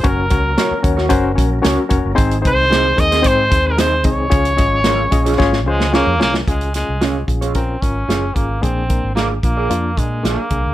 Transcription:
<<
  \new Staff \with { instrumentName = "Clean electric guitar" } { \time 4/4 \key des \major \tempo 4 = 112 r4 <des' ges' bes' des''>16 r8 <des' ges' bes' des''>16 r4 <des' ges' bes' des''>16 r8. | r4 <c' ees' aes' c''>16 r8 <c' ees' aes' c''>16 r4 <c' ees' aes' c''>16 r8. | r4 <des' f' aes' des''>16 r8 <des' f' aes' des''>16 r4 <des' f' aes' des''>16 r8. | r4 <des' f' aes' des''>16 r8 <des' f' aes' des''>16 r4 <des' f' aes' des''>16 r8. |
r4 <bes f' aes' d''>16 r8 <bes f' aes' d''>16 r4 <bes f' aes' d''>16 r8. | }
  \new Staff \with { instrumentName = "Reed electric piano" } { \time 4/4 \key des \major <des' ges' bes' des''>8 <des' ges' bes' des''>8 <des' ges' bes' des''>8 <des' ges' bes' des''>8 <des' ges' bes' c''>8 <des' ges' bes' des''>8 <des' ges' bes' des''>8 <des' ges' bes' des''>8 | <c' ees' aes' c''>8 <c' ees' aes' c''>8 <c' ees' aes' c''>8 <c' ees' aes' bes'>8 <c' ees' aes' c''>8 <c' ees' aes' c''>8 <c' ees' aes' ees''>8 <c' ees' aes' ees''>8 | <des' f' aes' des''>8 <des' f' aes' ees''>8 <des' f' aes' bes'>8 <des' f' aes' ees''>8 <des' f' aes' des''>8 <des' f' aes' c''>8 <des' f' aes' des''>8 <des' f' aes' des''>8 | <des' f' aes'>8 <des' f' aes'>8 <des' f' aes'>8 <des' f' aes'>8 <des' f' bes'>8 <des' f' bes'>8 <des' f' aes'>8 <des' f' aes'>8 |
<bes d' aes'>8 <bes d' bes'>8 <bes d' aes'>8 <bes d' f'>8 <bes d' f'>8 <bes d' bes'>8 <bes d' aes'>8 <bes d' aes'>8 | }
  \new Staff \with { instrumentName = "Tonewheel organ" } { \time 4/4 \key des \major <bes bes'>1 | <aes aes'>1~ | <aes aes'>1 | r1 |
r1 | }
  \new Staff \with { instrumentName = "Tonewheel organ" } { \time 4/4 \key des \major <ges des'>1 | <ees c'>1 | <f des'>1 | r1 |
r1 | }
  \new Staff \with { instrumentName = "Trumpet" } { \time 4/4 \key des \major bes'4. r2 r8 | r8 c''4 ees''8 c''8. bes'16 c''8 des''8~ | des''2~ des''8 aes8 bes8 bes8 | aes8 aes4 r8 c'8 des'4 bes8 |
c'4 bes8 bes4 aes8 bes4 | }
  \new Staff \with { instrumentName = "Fingered electric bass" } { \clef bass \time 4/4 \key des \major ges,,8 des,8 r8 ees,8 ges,,8 bes,,8 des,16 r16 f,,16 ges,,16 | aes,,8 c,4 ees,8 aes,8 ees,4 c,8 | des,8 aes,,4 bes,,8 aes,,8 des,8. f,16 c,8 | des,8. c,8. bes,,4 aes,,8 ges,,8 aes,,8 |
bes,,8. aes,,8. bes,,8 f,8 bes,8 bes,,16 r16 c,16 d,16 | }
  \new DrumStaff \with { instrumentName = "Drums" } \drummode { \time 4/4 <hh bd>8 <hh bd>8 <hh sn>8 <hh bd>16 sn16 <hh bd>8 <hh bd>8 <hh sn>8 <hh bd>8 | <hh bd>16 hh16 <hh bd>8 <hh sn>8 <hh bd>16 <hh sn>16 <hh bd>8 <hh bd>8 <hh sn>8 <hh bd>8 | <hh bd>16 hh16 <hh bd>8 <hh sn>8 <hh bd>16 hh16 <bd sn>16 sn8 sn16 sn8 sn16 sn16 | <hh bd>16 hh16 <hh sn>8 <hh sn>8 <hh bd>16 hh16 <hh bd>8 <hh bd>8 <hh sn>8 <hh bd>8 |
<hh bd>8 <hh bd>8 <hh sn>8 <hh bd>8 hh8 <hh bd>8 <hh sn>8 <hh bd>8 | }
>>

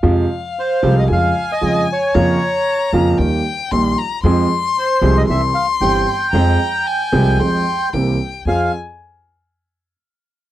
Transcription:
<<
  \new Staff \with { instrumentName = "Violin" } { \time 4/4 \key f \minor \tempo 4 = 114 f''2 aes''2 | bes''2 g''4 c'''8 bes''8 | c'''2 c'''2 | bes''4 aes''4 c'''4 g''4 |
aes''8 r2. r8 | }
  \new Staff \with { instrumentName = "Bandoneon" } { \time 4/4 \key f \minor r4 c''8. ees''16 f''8. ees''8. des''8~ | des''4. r2 r8 | r4 c''8. ees''16 e''8 f''8 g''4~ | g''2. r4 |
f''8 r2. r8 | }
  \new Staff \with { instrumentName = "Grand piano" } { \clef bass \time 4/4 \key f \minor <f, c f aes f'>8 r4 <c, c f aes f'>8 <f, des f aes f'>8 r8 <f, des f aes f'>8 r8 | <f, des f bes f'>8 r4 <f, des f bes f'>8 <ees, ees g bes g'>8 r8 <bes,, bes, ees g bes g'>8 r8 | <f, f aes c' aes'>8 r4 <c, c f aes c' aes'>8 <c, c e g c' g'>8 r8 <g,, g, e g c' g'>8 r8 | <f, f aes c' aes'>8 r4 <c, c f aes c' aes'>8 <f, f aes c' aes'>8 r8 <c, c e bes c' g'>8 r8 |
<f, c' f' aes'>8 r2. r8 | }
  \new Staff \with { instrumentName = "Upright bass" } { \clef bass \time 4/4 \key f \minor f,8 r4 c,8 f,8 r8 f,8 r8 | f,8 r4 f,8 ees,8 r8 bes,,8 r8 | f,8 r4 c,8 c,8 r8 g,,8 r8 | f,8 r4 c,8 f,8 r8 c,8 r8 |
f,8 r2. r8 | }
>>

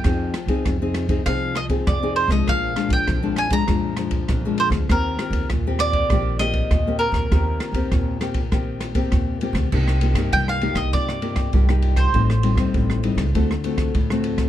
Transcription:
<<
  \new Staff \with { instrumentName = "Mandolin" } { \time 4/4 \key ees \major \tempo 4 = 99 g''2 f''8 ees''8 d''8 c''16 ees''16 | f''8. g''8. aes''16 bes''4.~ bes''16 c''8 | bes'4 r8 d''4 ees''4 bes'8~ | bes'2. r4 |
r4 g''16 f''8 ees''16 d''4.~ d''16 c''16~ | c''2.~ c''8 r8 | }
  \new Staff \with { instrumentName = "Nylon-string guitar" } { \time 4/4 \key ees \major << { <c' ees' aes'>8 r16 <c' ees' aes'>8 <c' ees' aes'>8 <c' ees' aes'>16 <c' ees' aes'>8 r16 <c' ees' aes'>8 <c' ees' aes'>8 <f aes d'>16~ | <f aes d'>8 <f aes d'>8. <f aes d'>8 <f aes d'>16 <f aes d'>8 <f aes d'>8. <f aes d'>8. | <bes c' g'>8 <bes c' g'>8 r16 <bes c' g'>8. <bes c' g'>8 <bes c' g'>8. <bes c' g'>8. | <bes c' g'>8. <bes c' g'>8. <bes c' g'>16 r16 <bes c' g'>8. <bes c' g'>8. <bes c' g'>8 |
<bes ees' g'>8 <bes ees' g'>16 <bes ees' g'>8. <bes ees' g'>4 <bes ees' g'>8 <bes ees' g'>16 <bes ees' g'>8. | <g c' ees'>16 r16 <g c' ees'>16 <g c' ees'>8. <g c' ees'>16 r16 <a c' fis'>16 r16 <a c' fis'>8 r16 <a c' fis'>8. | } \\ { f4 c4 f4 c4 | bes,4 f,4 bes,4 f,4 | ees4 bes,4 ees4 bes,4 | ees4 bes,4 ees4 bes,4 |
c4 g,4 c4 g,4 | a,4 a,4 d4 a,4 | } >> }
  \new Staff \with { instrumentName = "Upright bass" } { \clef bass \time 4/4 \key ees \major f,8 r16 f,16 f,4 c,4 f,8. c,16 | bes,,8 r16 bes,,16 bes,,4 f,4 bes,,8. d,16 | ees,8 r16 ees,16 ees,4 bes,,4 ees,8. ees,16 | ees,8 r16 ees,16 ees,4 bes,,4 ees,8. d,16 |
c,8. g,16 c,8. c,16 g,4 c,4 | a,,8. ees,16 a,,8. des,16 d,4 d,4 | }
  \new DrumStaff \with { instrumentName = "Drums" } \drummode { \time 4/4 <bd cymr ss>8 <cymr ss>16 <bd cymr>16 <bd cymr ss>8 <cymr ss>16 <bd cymr>16 <bd cymr ss>8 <cymr ss>16 <bd cymr>16 <bd cymr ss>8 cymr16 <bd cymr ss>16 | <bd cymr ss>8 <cymr ss>16 <bd cymr>16 <bd cymr ss>8 <cymr ss>16 <bd cymr>16 <bd cymr ss>8 <cymr ss>16 <bd cymr>16 <bd cymr ss>8 cymr16 <bd cymr ss>16 | <bd cymr ss>8 <cymr ss>16 <bd cymr>16 <bd cymr ss>8 <cymr ss>16 <bd cymr>16 <bd cymr ss>8 <cymr ss>16 <bd cymr>16 <bd cymr ss>8 cymr16 <bd cymr ss>16 | <bd cymr ss>8 <cymr ss>16 <bd cymr>16 <bd cymr ss>8 <cymr ss>16 <bd cymr>16 <bd cymr ss>8 <cymr ss>16 <bd cymr>16 <bd cymr ss>8 cymr16 <bd cymr ss>16 |
<cymc bd>16 ss16 cymr16 <bd cymr ss>16 <bd cymr>16 ss16 cymr16 <bd cymr ss>16 <bd cymr>16 ss16 cymr16 <bd cymr ss>16 <bd cymr>16 ss16 cymr16 <bd cymr ss>16 | <bd cymr>16 ss16 cymr16 <bd cymr ss>16 <bd cymr>16 ss16 cymr16 <bd cymr ss>16 <bd cymr>16 ss16 cymr16 <bd cymr ss>16 <bd cymr>16 ss16 cymr16 <bd cymr ss>16 | }
>>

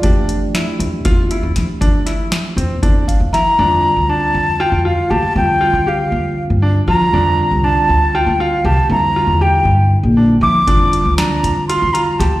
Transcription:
<<
  \new Staff \with { instrumentName = "Flute" } { \time 7/8 \key c \mixolydian \tempo 4 = 118 r2. r8 | r2. bes''8~ | bes''4 a''4 g''8 f''8 a''8 | g''4 f''4 r4 bes''8~ |
bes''4 a''4 g''8 f''8 a''8 | bes''4 g''4 r4 d'''8~ | d'''4 bes''4 c'''8 bes''8 a''8 | }
  \new Staff \with { instrumentName = "Grand piano" } { \time 7/8 \key c \mixolydian d'4 e'4 f'8 e'4 | d'8 e'4 c'8 d'4 e'8 | d'4 d'4 f'8 f'8 g'8~ | g'8 f'8 g'4 r8 d'8 f'8 |
d'4 d'4 f'8 f'8 g'8~ | g'8 f'8 g'4 r8 d'8 e'8 | d'4 d'4 f'8 f'8 g'8 | }
  \new Staff \with { instrumentName = "Tine electric piano" } { \time 7/8 \key c \mixolydian r2. r8 | r2 r8 f''8 e''8 | r2. r8 | r2. r8 |
r2. r8 | r2. r8 | r2. r8 | }
  \new Staff \with { instrumentName = "Tine electric piano" } { \time 7/8 \key c \mixolydian <e a d' g'>2.~ <e a d' g'>8~ | <e a d' g'>2.~ <e a d' g'>8 | <d g c' f'>2.~ <d g c' f'>8 | <d g c' f'>2.~ <d g c' f'>8 |
<d g c' f'>2.~ <d g c' f'>8 | <d g c' e'>2.~ <d g c' e'>8 | <d g c' f'>2.~ <d g c' f'>8 | }
  \new Staff \with { instrumentName = "Upright bass" } { \clef bass \time 7/8 \key c \mixolydian f,4. f,8 e,8 r16 f,16 f16 r16 | f,4. f,8 e,8 r16 f,16 f16 r16 | f,8 r16 d,8 r16 f,8 r16 f,8 r16 d,16 r16 | f,8 r16 d8. f,8. g,8. f8 |
f,8 r16 c,8 r16 d,8 r16 d,8 r16 c,16 r16 | f,8 r16 e,8. g,8. bes,,8. f8 | f,8 r16 d,8 r16 f,8 r16 f,8 r16 d,16 r16 | }
  \new DrumStaff \with { instrumentName = "Drums" } \drummode { \time 7/8 <hh bd>8 hh8 <hh sn>8 hh8 <hh bd>8 hh8 <hh sn>8 | <hh bd>8 <hh sn>8 <hh sn>8 hh8 <hh bd>8 <hh bd>8 <hh sn>8 | r4 r4 r4. | r4 r4 r4. |
r4 r4 r4. | r4 r4 r4. | <hh bd>8 hh8 <hh sn>8 hh8 hh8 hh8 <hh sn>8 | }
>>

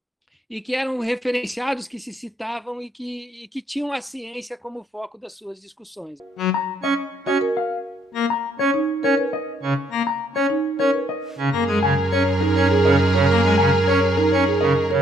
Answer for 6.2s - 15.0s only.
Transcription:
<<
  \new Staff \with { instrumentName = "Clean electric guitar" } { \time 3/4 \key ges \major \tempo 4 = 102 r8 bes''16 r16 ees''16 r8 ees''16 r16 f''16 r8 | r8 ais''16 r16 des''16 r8 des''16 r16 dis''16 r8 | r8 ais''16 r16 des''16 r8 des''16 r16 dis''16 r8 | r8 aes''16 r16 des''16 r16 bes'16 des''16 r16 ees''16 r16 bes'16 |
r8 aes''16 r16 des''16 r16 bes'16 des''16 r16 ees''16 r16 bes'16 | }
  \new Staff \with { instrumentName = "Alto flute" } { \time 3/4 \key ges \major r2. | r2. | r2. | bes'2.~ |
bes'2~ bes'8. r16 | }
  \new Staff \with { instrumentName = "Marimba" } { \time 3/4 \key ges \major r4. r16 ges'16 bes'16 r8. | r4 r16 dis'16 r16 ais'16 b'16 r8. | r4 r16 dis'16 r16 ais'16 b'16 r8. | r4. ees'16 r16 aes'16 bes'16 r16 des''16 |
r4. ees'16 r16 aes'16 bes'16 r16 des''16 | }
  \new Staff \with { instrumentName = "Violin section" } { \time 3/4 \key ges \major r2. | r2. | r2. | <aes' bes'>2.~ |
<aes' bes'>2~ <aes' bes'>8. r16 | }
  \new Staff \with { instrumentName = "Pipe organ" } { \time 3/4 \key ges \major r16 ges16 r8 des'16 r8 des'16 r4 | r16 ais16 r8 des'16 r8 des'16 r8. des16 | r16 ais16 r8 des'16 r8 des'16 r8. des16 | bes16 aes16 des16 r16 des'16 r8 des'16 r16 des16 r16 des16 |
bes16 aes16 des16 r16 des'16 r8 des'16 r16 des16 r16 des16 | }
  \new Staff \with { instrumentName = "Double bass" } { \clef bass \time 3/4 \key ges \major r2. | r2. | r2. | ges,2.~ |
ges,2. | }
>>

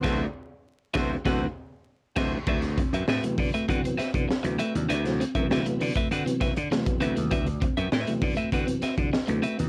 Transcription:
<<
  \new Staff \with { instrumentName = "Clean electric guitar" } { \time 4/4 \key d \mixolydian \tempo 4 = 99 <c' fis' b' e''>8 r4 <c' fis' b' e''>8 <c' fis' b' fis''>8 r4 <c' fis' b' e''>8 | <c' fis' b' e''>16 r8 <c' fis' b' e''>16 <c' fis' b' e''>16 r8 <c' fis' b' e''>16 <c' fis' b' fis''>16 r16 <c' fis' b' e''>16 r8. <c' fis' b' e''>16 r16 | <c' fis' b' e''>16 r8 <c' fis' b' e''>16 <c' fis' b' e''>16 r8 <c' fis' b' e''>16 <c' fis' b' fis''>16 r16 <c' fis' b' e''>16 r8. <c' fis' b' e''>16 r16 | <c' fis' b' e''>16 r8 <c' fis' b' e''>16 <c' fis' b' e''>16 r8 <c' fis' b' e''>16 <c' fis' b' fis''>16 r16 <c' fis' b' e''>16 r8. <c' fis' b' e''>16 r16 | }
  \new Staff \with { instrumentName = "Horn section" } { \time 4/4 \key d \mixolydian <a fis' c''>8 r4 <a fis' c''>8 <a fis' c''>8 r4 <a fis' c''>8 | r1 | r1 | r1 | }
  \new Staff \with { instrumentName = "Clean electric guitar" } { \time 4/4 \key d \mixolydian r1 | d'16 r16 c'16 r8 a16 r16 a16 r16 c'16 c'16 r8 a16 a16 r16 | d'16 r16 c'16 r8 a16 r16 a16 r16 c'16 c'16 r16 a16 r8 a16 | d'16 r16 c'16 r8 a16 r16 a16 r16 c'16 c'16 r8 a16 a16 r16 | }
  \new Staff \with { instrumentName = "Tonewheel organ" } { \clef bass \time 4/4 \key d \mixolydian <c e fis b>8 r4 <c e fis b>8 <c e fis b>8 r4 <c e fis c'>8 | r4 r16 <c e fis b>8 r16 <c e fis b>8 r16 <c e fis b>16 r16 <c e fis b>16 r16 <c e fis d'>16 | r16 <c e fis c'>16 r16 <c e fis a b>4 r8 <c e fis b>8 r16 <c e fis b>4~ | <c e fis b>16 r4 <c e fis b>8 r16 <c e fis b>8 r16 <c e fis d'>16 r16 <c e fis b>16 r16 <c e fis b>16 | }
  \new Staff \with { instrumentName = "Slap bass" } { \clef bass \time 4/4 \key d \mixolydian d,8 r4 d,8 d,8 r4 d,8 | d,8. fis,16 a,16 r16 d16 r16 d16 r8 d16 r16 d,16 r16 ees,16 | d,8. fis,16 d,16 r16 d16 r16 d16 r8 d16 r8 d,16 ees,16 | d,8. fis,16 a,16 r16 d16 r16 d16 r8 d16 r16 d,16 r16 ees,16 | }
  \new DrumStaff \with { instrumentName = "Drums" } \drummode { \time 4/4 <cymc bd sn>4 r8 <bd sn>8 <bd sn>4 r8 <cymc bd sn>8 | <cymc bd>16 <hh sn>16 <hh bd>16 hh16 sn16 hh16 <hho bd>16 hh16 <hh bd>16 hh16 <hh sn>16 <hh bd>16 sn16 hh16 hh16 hh16 | hh16 <hh sn>16 hh16 <hh bd>16 sn16 hh16 hho16 <hh bd>16 hh16 hh16 <hh bd sn>16 hh16 sn16 <hh bd>16 hh16 hh16 | <hh bd>16 hh16 <hh bd>16 hh16 sn16 hh16 <hho bd>16 hh16 <hh bd>16 hh16 <hh sn>16 <hh bd>16 sn16 hh16 hh16 hh16 | }
>>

